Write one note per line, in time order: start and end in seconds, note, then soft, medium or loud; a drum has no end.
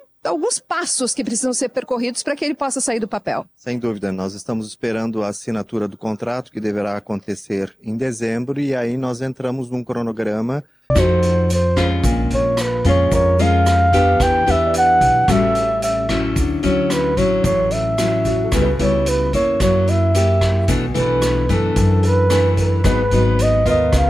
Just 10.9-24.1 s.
10.90 11.01 D5 loud
10.95 12.00 F2 loud
10.95 12.01 F3 soft
10.95 11.49 A3 medium
10.95 11.49 D#4 medium
10.95 11.50 F#4 medium
10.95 kick medium
10.95 cross-stick medium
10.95 closed hi-hat soft
10.95 shaker medium
10.99 11.52 C5 medium
11.23 closed hi-hat soft
11.23 shaker soft
11.50 closed hi-hat soft
11.50 shaker medium
11.54 11.90 C5 medium
11.76 12.53 G#3 medium
11.76 12.53 C#4 medium
11.76 12.54 F4 medium
11.76 kick soft
11.76 cross-stick medium
11.76 closed hi-hat soft
11.76 shaker soft
12.04 12.29 A#1 medium
12.04 13.09 A#2 medium
12.04 kick medium
12.04 closed hi-hat soft
12.04 shaker medium
12.30 12.81 A#1 medium
12.30 12.63 C#5 medium
12.30 closed hi-hat soft
12.30 shaker soft
12.57 cross-stick medium
12.57 closed hi-hat soft
12.57 shaker medium
12.61 12.87 B4 medium
12.84 13.10 F2 medium
12.84 13.35 G#3 medium
12.84 13.35 C#4 medium
12.84 13.35 F4 medium
12.84 kick soft
12.84 closed hi-hat soft
12.84 shaker soft
12.89 13.12 C#5 medium
13.12 14.16 F2 loud
13.12 14.17 F2 medium
13.12 13.72 A#4 soft
13.12 13.43 C#5 medium
13.12 kick medium
13.12 closed hi-hat soft
13.12 shaker medium
13.39 13.89 G#3 medium
13.39 13.89 C#4 medium
13.39 13.89 F4 medium
13.39 14.24 F5 medium
13.39 closed hi-hat soft
13.39 shaker soft
13.66 cross-stick medium
13.66 closed hi-hat soft
13.66 shaker medium
13.93 14.43 B3 medium
13.93 14.43 D4 medium
13.93 14.43 G4 medium
13.93 kick soft
13.93 closed hi-hat soft
13.93 shaker soft
14.20 14.45 E2 medium
14.20 15.26 E3 medium
14.20 14.52 G5 loud
14.20 kick medium
14.20 cross-stick medium
14.20 closed hi-hat soft
14.20 shaker medium
14.47 14.98 E2 medium
14.47 15.24 B3 medium
14.47 15.24 D4 medium
14.47 15.24 G4 medium
14.47 15.07 B4 soft
14.47 closed hi-hat soft
14.47 shaker soft
14.51 14.76 E5 medium
14.67 15.23 D5 soft
14.74 closed hi-hat soft
14.74 shaker medium
14.78 15.33 F#5 loud
14.85 15.39 E5 soft
15.01 15.26 B1 medium
15.01 kick soft
15.01 closed hi-hat soft
15.01 shaker soft
15.28 16.32 A1 loud
15.28 16.34 A2 soft
15.28 16.05 G3 medium
15.28 16.05 C#4 medium
15.28 16.06 F#4 medium
15.28 15.88 A4 medium
15.28 15.83 E5 medium
15.28 kick medium
15.28 cross-stick medium
15.28 closed hi-hat soft
15.28 shaker medium
15.55 closed hi-hat soft
15.55 shaker soft
15.82 16.21 E5 medium
15.82 closed hi-hat soft
15.82 shaker medium
16.09 16.62 F#3 medium
16.09 16.62 C#4 soft
16.09 16.62 E4 medium
16.09 kick soft
16.09 cross-stick medium
16.09 closed hi-hat soft
16.09 shaker soft
16.36 16.61 D2 medium
16.36 17.42 D3 medium
16.36 kick medium
16.36 closed hi-hat soft
16.36 shaker medium
16.63 17.14 D2 medium
16.63 17.13 F#3 medium
16.63 17.13 C#4 medium
16.63 17.13 E4 medium
16.63 16.93 C#5 medium
16.63 closed hi-hat soft
16.63 shaker soft
16.90 17.20 B4 medium
16.90 cross-stick medium
16.90 closed hi-hat soft
16.90 shaker medium
17.17 17.42 A1 medium
17.17 17.94 F#3 medium
17.17 17.94 C#4 soft
17.17 17.95 E4 medium
17.17 17.45 C#5 medium
17.17 kick soft
17.17 closed hi-hat soft
17.17 shaker soft
17.44 18.48 A1 medium
17.44 18.50 A2 medium
17.44 17.74 C#5 medium
17.44 kick medium
17.44 closed hi-hat soft
17.44 shaker medium
17.71 18.53 E5 medium
17.71 closed hi-hat soft
17.71 shaker soft
17.98 18.50 F#3 medium
17.98 18.50 C#4 medium
17.98 18.51 E4 medium
17.98 cross-stick medium
17.98 closed hi-hat soft
17.98 shaker medium
18.25 18.76 F#4 soft
18.25 kick soft
18.25 closed hi-hat soft
18.25 shaker soft
18.44 18.92 A4 soft
18.52 18.77 C#2 medium
18.52 19.58 C#3 medium
18.52 18.69 G3 medium
18.52 18.69 B3 medium
18.52 18.69 E4 soft
18.52 kick medium
18.52 cross-stick medium
18.52 closed hi-hat soft
18.52 shaker medium
18.62 19.08 B4 soft
18.79 19.30 C#2 medium
18.79 19.29 G3 medium
18.79 19.29 B3 medium
18.79 19.30 E4 medium
18.79 19.10 C#5 medium
18.79 closed hi-hat soft
18.79 shaker soft
19.06 19.35 B4 medium
19.06 closed hi-hat soft
19.06 shaker medium
19.33 19.58 E2 medium
19.33 20.11 A#3 medium
19.33 20.11 E4 medium
19.33 19.60 C#5 medium
19.33 kick soft
19.33 closed hi-hat soft
19.33 shaker soft
19.60 20.65 F#2 loud
19.60 20.66 F#3 medium
19.60 19.91 C#5 medium
19.60 kick medium
19.60 cross-stick medium
19.60 closed hi-hat soft
19.60 shaker medium
19.87 20.48 E4 soft
19.87 20.70 E5 medium
19.87 closed hi-hat soft
19.87 shaker soft
20.14 20.67 A#3 soft
20.14 20.67 E4 medium
20.14 20.67 G4 medium
20.14 closed hi-hat soft
20.14 shaker medium
20.41 kick soft
20.41 cross-stick medium
20.41 closed hi-hat soft
20.41 shaker soft
20.68 20.94 B1 medium
20.68 21.74 B2 medium
20.68 20.85 E3 medium
20.68 20.85 A3 medium
20.68 20.85 D4 medium
20.68 kick medium
20.68 closed hi-hat soft
20.68 shaker medium
20.94 21.47 B1 medium
20.94 21.45 E3 medium
20.94 21.45 A3 medium
20.94 21.45 D4 medium
20.94 21.55 B4 medium
20.94 closed hi-hat soft
20.94 shaker soft
21.22 cross-stick medium
21.22 closed hi-hat soft
21.22 shaker medium
21.49 21.75 F#2 medium
21.49 22.27 E3 medium
21.49 22.27 A3 medium
21.49 22.27 D4 medium
21.49 kick soft
21.49 closed hi-hat soft
21.49 shaker soft
21.53 22.06 A4 medium
21.76 22.81 F#2 loud
21.76 22.82 F#2 medium
21.76 kick medium
21.76 closed hi-hat soft
21.76 shaker medium
22.03 22.64 A4 soft
22.03 closed hi-hat soft
22.03 shaker soft
22.07 22.56 B4 medium
22.30 22.83 E3 medium
22.30 22.83 A3 medium
22.30 22.83 D4 medium
22.30 cross-stick medium
22.30 closed hi-hat soft
22.30 shaker medium
22.57 kick soft
22.57 closed hi-hat soft
22.57 shaker soft
22.62 23.44 B4 medium
22.84 23.10 G#1 medium
22.84 23.91 G#2 medium
22.84 23.01 F#3 medium
22.84 23.01 B3 medium
22.84 23.01 D#4 medium
22.84 23.45 B4 medium
22.84 kick medium
22.84 cross-stick medium
22.84 closed hi-hat soft
22.84 shaker medium
23.11 23.62 G#1 medium
23.11 23.62 F#3 medium
23.11 23.62 B3 soft
23.11 23.62 D#4 medium
23.11 closed hi-hat soft
23.11 shaker soft
23.39 23.68 D#5 loud
23.39 closed hi-hat soft
23.39 shaker medium
23.65 23.91 D#2 medium
23.65 24.09 B3 medium
23.65 24.09 F4 soft
23.65 24.09 F4 medium
23.65 24.09 A#4 medium
23.65 kick soft
23.65 closed hi-hat soft
23.65 shaker soft
23.70 23.93 D#5 medium
23.92 24.09 C#2 loud
23.92 24.09 C#3 medium
23.92 kick soft
23.92 cross-stick medium
23.92 closed hi-hat soft
23.92 shaker medium
23.98 24.09 F5 medium